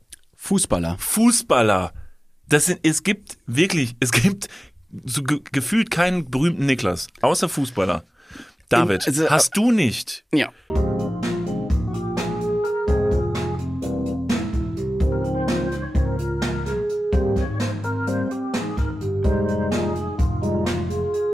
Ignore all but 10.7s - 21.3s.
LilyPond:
<<
  \new Staff \with { instrumentName = "Vibraphone" } { \time 9/8 \key f \minor \tempo 4. = 85 g'8 ees'8 f'8 ees'4 f'4 aes'8 aes'8 | aes'8 f'4 c'8 c'4 e'8 e'8 g'8~ | g'8 ees'8 f'8 ees'4 f'4 aes'8 aes'8 | g'8 ees'4 c'8 c'4 ees'8 ees'8 g'8~ |
g'8 ees'8 f'8 ees'4 f'4 aes'8 aes'8 | }
  \new Staff \with { instrumentName = "Tonewheel organ" } { \time 9/8 \key f \minor f'4. r8. r32 ges'32 g'8 aes'4 bes'8 | aes'4. r2. | r16 bes'8 c''4 des''8 bes'4. r8. | c''8 des''8 c''8 bes'8 c''8 g'8 aes'8 bes'8 r8 |
c''4 aes'4 f'8 ees'8 f'4. | }
  \new Staff \with { instrumentName = "Tonewheel organ" } { \clef bass \time 9/8 \key f \minor <des aes c'>8 r4 <des aes c'>8 r2 r8 | <f aes c'>8 r4. <e g bes>8 r2 | <ees f c'>4. r8 <ees f c'>8 r2 | <g bes c'>8 r4. <g bes c'>8 r2 |
<g aes ees'>4. r4 <g aes>8 r4. | }
  \new Staff \with { instrumentName = "Picked electric bass" } { \clef bass \time 9/8 \key f \minor bes,,2 bes,,2 r8 | f,,8 f,,4. e,,4. e,,8 c,8 | des,2 des,2 r8 | aes,,8 aes,,2 r4 aes,,8 g,,8 |
f,,2 f,,2 r8 | }
  \new DrumStaff \with { instrumentName = "Drums" } \drummode { \time 9/8 <hh bd>8 hh8 <hh sn>8 hh8 <hh bd>8 hh8 <hh sn>8 hh8 hh8 | <hh bd>8 <hh bd>8 <hh sn>8 hh8 hh8 hh8 <hh sn>8 <hh bd>8 hh8 | <hh bd>8 hh8 <hh sn>8 <hh sn>8 <hh bd>8 hh8 <hh sn>8 <hh sn>8 hh8 | <hh bd>8 <hh bd sn>8 <hh sn>8 hh8 hh8 hh8 <hh sn>8 <hh bd sn>8 hh8 |
<hh bd>8 hh8 <hh sn>8 hh8 <hh bd>8 hh8 <hh sn>8 hh8 hh8 | }
>>